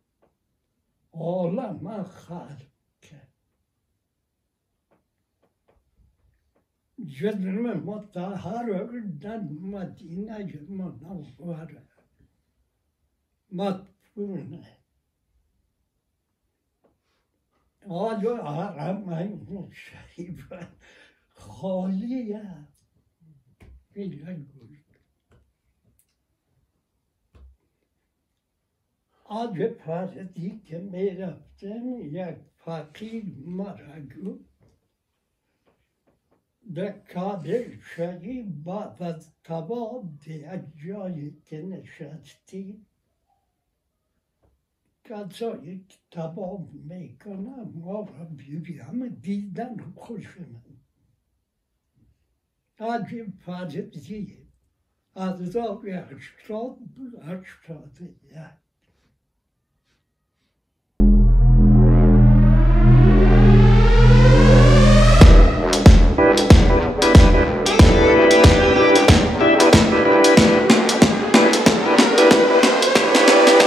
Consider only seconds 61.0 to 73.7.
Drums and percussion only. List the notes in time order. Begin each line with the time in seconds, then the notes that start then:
65.21 kick, snare, closed hi-hat
65.73 closed hi-hat
65.86 kick, snare, closed hi-hat
66.37 closed hi-hat
66.50 kick, snare, closed hi-hat
67.02 closed hi-hat
67.15 kick, snare, closed hi-hat
67.66 closed hi-hat
67.79 kick, snare, closed hi-hat
68.31 closed hi-hat
68.44 kick, snare, closed hi-hat
68.96 closed hi-hat
69.08 kick, snare, closed hi-hat
69.60 closed hi-hat
69.73 kick, snare, closed hi-hat
70.24 closed hi-hat
70.37 kick, snare, closed hi-hat
70.70 snare
70.89 closed hi-hat
71.02 kick, snare, closed hi-hat
71.34 snare
71.53 closed hi-hat
71.66 kick, snare, closed hi-hat
71.98 snare
72.18 closed hi-hat
72.31 kick, snare, closed hi-hat
72.63 snare
72.82 closed hi-hat
72.95 kick, snare, closed hi-hat
73.15 snare
73.28 snare
73.47 snare, closed hi-hat
73.60 kick, snare, closed hi-hat